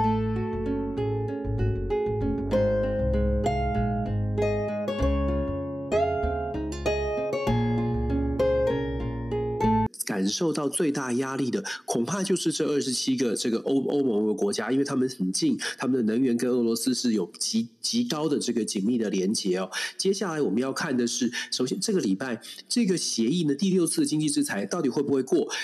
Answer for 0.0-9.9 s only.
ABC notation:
X:1
M:4/4
L:1/16
Q:"Swing 16ths" 1/4=97
K:Bbm
V:1 name="Steel-string acoustic guitar"
=A6- A z8 z | c6 f4 z2 e3 d | d6 f4 z2 e3 d | A6 c2 B6 =A2 |]
V:2 name="Nylon-string guitar"
=A,2 G2 D2 _A2 D2 G2 A2 D2 | A,,2 C2 A,2 A2 A,2 C2 A2 A,2 | D,2 F4 A2 C2 E F A2 C2 | B,,2 F2 D2 A2 D2 F2 A2 =A,2 |]
V:3 name="Upright bass" clef=bass
=A,,,3 G,,,3 A,,,2 z A,,, _A,,, G,,, z =A,,, F,,, G,,, | A,,,3 C,,3 C,,2 B,,,2 A,,,4 z2 | D,,3 F,,3 F,,2 E,,2 D,,4 z2 | B,,,3 D,,3 D,,2 C,,2 B,,,4 =A,,,2 |]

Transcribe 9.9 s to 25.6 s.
感受到最大压力的，恐怕就是这二十七个这个欧欧盟的国家，因为他们很近，他们的能源跟俄罗斯是有极极高的这个紧密的连接哦。接下来我们要看的是，首先这个礼拜这个协议呢，第六次经济制裁到底会不会过？